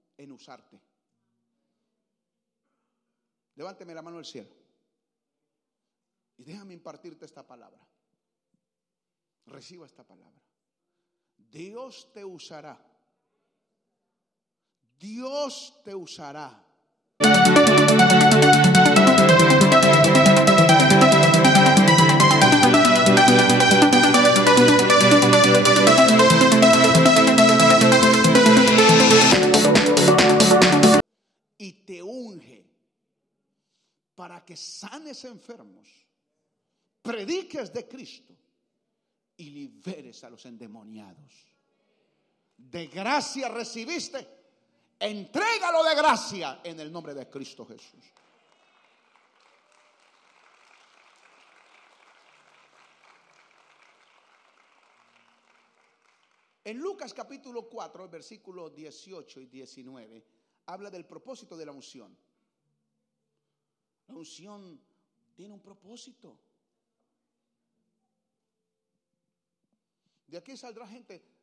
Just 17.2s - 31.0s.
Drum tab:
HH |xxxxxxxxxxxxxxxx|xxxxxxxxxxxxxxxx|xxxxxxxxxxxxxxxx|xxxxxxxxxxxxxxxx|
SD |----------------|----------------|----------------|----------------|
BD |----------------|----------------|----------------|----------------|

HH |xxxxxxxxxxxxxxxx|xxxxxxxxxxxxxxxx|xxxxxxxxxxxxxxxx|xxoxxxoxxxoxxxox|
SD |----------------|----------------|----------------|o---o---o---o---|
BD |----------------|----------------|----------------|o---o---o---o---|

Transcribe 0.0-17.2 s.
en usarte. Levánteme la mano al cielo y déjame impartirte esta palabra. Reciba esta palabra. Dios te usará Dios te usará